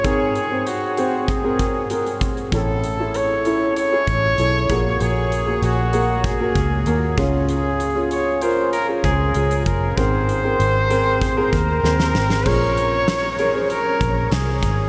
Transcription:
<<
  \new Staff \with { instrumentName = "Trumpet" } { \time 4/4 \key aes \mixolydian \tempo 4 = 97 aes'4 ges'4 aes'4. r8 | a'4 cis''4 cis''2 | aes'4 ges'4 aes'4. r8 | aes'4 des''8 c''8 bes'8 aes'4 bes'8 |
c''2~ c''8 bes'4. | des''2 bes'4 aes'4 | }
  \new Staff \with { instrumentName = "Upright piano" } { \time 4/4 \key aes \mixolydian <c' aes' bes'>8. <c' aes' c''>8. <c' aes' c''>8. <c' aes' bes'>8. <c' aes' bes'>4 | <cis' e' a'>8. <cis' e' a'>8. <cis' e' a'>8. <cis' e' aes'>8. <cis' e' a'>8 <bes ges' aes'>8~ | <bes ges' aes'>8 r16 <bes ges' aes'>8. <bes ges' aes'>8. <bes ges' bes'>8. <bes ges' bes'>8 <des' f' aes'>8~ | <des' f' aes'>8 r16 <des' f' aes'>8. <des' f' bes'>8. <des' f' aes'>8. <des' f' aes'>4 |
<c' aes' bes'>8. <c' aes' bes'>8. <c' aes' bes'>8. <c' aes' bes'>8. <c' aes' bes'>4 | <des' aes' bes'>4~ <des' aes' bes'>16 r16 <des' aes' bes'>16 <des' aes' c''>4.~ <des' aes' c''>16 r8 | }
  \new Staff \with { instrumentName = "Upright piano" } { \clef bass \time 4/4 \key aes \mixolydian aes,4. r2 r8 | a,4. r2 bes,8~ | bes,4 r2 r8 des8~ | des4 r2. |
aes,4. r2 r8 | bes,4. r2 r8 | }
  \new Staff \with { instrumentName = "Fingered electric bass" } { \clef bass \time 4/4 \key aes \mixolydian r1 | a,,2~ a,,8 a,,8 ces,8 bes,,8 | bes,,4 bes,,4. des,8 ees,8 des,8~ | des,2~ des,8 des,8 des,8 ges,,8 |
aes,,4 aes,,4. ees,8 ees,8 aes,,8 | bes,,2~ bes,,8 bes,,8 c,8 aes,,8 | }
  \new DrumStaff \with { instrumentName = "Drums" } \drummode { \time 4/4 <hh bd>8 hh8 hh8 hh8 <hh bd>8 <hh bd>8 hh16 hh16 <hh bd>16 hh16 | <hh bd>8 hh8 hh8 hh8 hh8 <hh bd>8 hh8 <hh bd>8 | hh8 hh8 hh8 hh8 <hh bd>8 <hh bd>8 hh8 <hh bd>8 | hh8 hh8 hh8 hh8 hh8 <hh bd>8 hh16 hh16 <hh bd>8 |
<hh bd>8 hh8 hh8 hh8 <hh bd>8 <hh bd>8 sn16 sn16 sn16 sn16 | <cymc bd>8 hh8 <hh sn>8 hh8 hh8 <hh bd>8 <hh sn>8 <hh bd>8 | }
>>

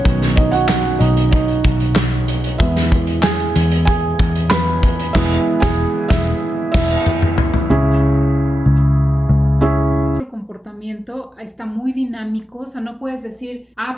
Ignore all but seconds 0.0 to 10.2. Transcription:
<<
  \new Staff \with { instrumentName = "Felt piano" } { \time 4/4 \key e \major \tempo 4 = 94 <cis' cis''>8 <dis' dis''>16 <fis' fis''>8. <dis' dis''>8 <dis' dis''>4. r8 | <e' e''>4 <gis' gis''>4 <gis' gis''>4 <b' b''>4 | <e gis b e' e''>8 r16 <gis' gis''>8 r16 <e' e''>8 r8 <e' e''>8 r4 | <cis' e' gis' e''>4. r4. <cis' e' gis' e''>8. r16 | }
  \new Staff \with { instrumentName = "Felt piano" } { \clef bass \time 4/4 \key e \major <dis fis b>4. r2 r8 | <e gis b>1 | r1 | cis4. r2 r8 | }
  \new Staff \with { instrumentName = "Picked electric bass" } { \clef bass \time 4/4 \key e \major b,,4. b,,4 b,,4. | e,4. e,4 e,4. | e,,8 r16 e,,8 r16 e,,8 r8 e,,8 r4 | cis,4. cis,4 cis,4. | }
  \new DrumStaff \with { instrumentName = "Drums" } \drummode { \time 4/4 <hh bd>16 sn16 <hh bd>16 hh16 <hc hh sn>16 hh16 hh16 hh16 <hh bd>16 hh16 <hh bd>16 hh16 <hc hh sn>16 hh16 hh16 hh16 | <hh bd>16 sn16 <hh bd>16 hh16 <hc hh sn>16 hh16 hh16 hh16 <hh bd>8 <hh bd>16 hh16 <hc hh sn>8 <hh bd>16 hh16 | <cymc bd sn>8. <bd sn>16 r8 <bd sn>8 r8 <cymc bd sn>8 toml16 toml16 tomfh16 tomfh16 | r4 r4 r4 r4 | }
>>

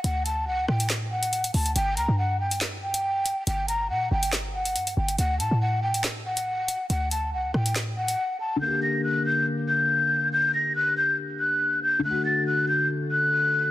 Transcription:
<<
  \new Staff \with { instrumentName = "Flute" } { \time 4/4 \key g \minor \tempo 4 = 140 fis''8 a''8 fis''8 g''8 r8 fis''4 a''8 | g''8 bes''8 fis''8 g''8 r8 g''4. | g''8 bes''8 fis''8 g''8 r8 fis''4 g''8 | fis''8 a''8 fis''8 g''8 r8 fis''4. |
fis''8 a''8 fis''8 g''8 r8 fis''4 a''8 | g'''8 bes'''8 fis'''8 g'''8 r8 g'''4. | g'''8 bes'''8 fis'''8 g'''8 r8 fis'''4 g'''8 | fis'''8 a'''8 fis'''8 g'''8 r8 fis'''4. | }
  \new Staff \with { instrumentName = "Grand piano" } { \time 4/4 \key g \minor r1 | r1 | r1 | r1 |
r1 | <d bes g'>1~ | <d bes g'>1 | <d a fis'>1 | }
  \new Staff \with { instrumentName = "808-style bass" } { \clef bass \time 4/4 \key g \minor d,4 c,16 d,16 a,2 d,8 | g,,8 d,16 g,2. r16 | g,,4 bes,8 g,,4. g,8 g,,8 | d,8 a,16 a,2. r16 |
d,4 c,16 d,16 a,4. r4 | r1 | r1 | r1 | }
  \new DrumStaff \with { instrumentName = "Drums" } \drummode { \time 4/4 hh8 hh8 r8 ss16 hh16 <hc hh sn>8. hh16 hh16 hh16 hho16 hh16 | hh8 hh8 r8. hh16 <hc hh sn>8. hh16 r8 hh8 | hh8 hh8 r8. hh16 <hc hh sn>8. hh16 hh16 hh8 hh16 | hh8 hh8 r8. hh16 <hc hh sn>8. hh16 r8 hh8 |
hh8 hh8 r8 ss16 hh16 <hc hh sn>8. hh16 r4 | r4 r4 r4 r4 | r4 r4 r4 r4 | r4 r4 r4 r4 | }
>>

